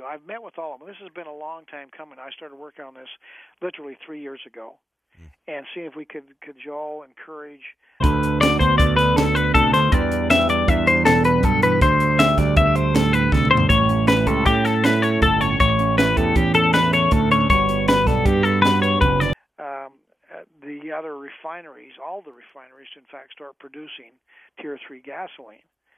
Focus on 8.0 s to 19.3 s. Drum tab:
HH |x--x--x--x--x--x--x--x--x--x--|x--x--x--x--x--x--x--x--x--x--|x--x--x--x--x--x--x--x--------|x--x--x--x--x--x--x--x--x--x--|
SD |------o--------o--o--------o--|------o-----------o-----------|------o--o--------o-----o-----|------o-----o--o--o-----------|
T2 |------------------------------|------------------------------|--------------------------o---|------------------------------|
FT |------------------------------|------------------------------|----------------------------o-|------------------------------|
BD |o--------o--o-----------o-----|o-----------o-----------o-----|o--------o--o-----------o-----|o--------o--o-----------o-----|

HH |x--x--x--x--x--x--x--x--x--x--|x--x--x--x--x--x--x--x--x--x--|
SD |------o-----------o-----------|------o--o--------o--------o--|
T2 |------------------------------|------------------------------|
FT |------------------------------|------------------------------|
BD |o--------o--o-----------o-----|o--------o--o-----------o-----|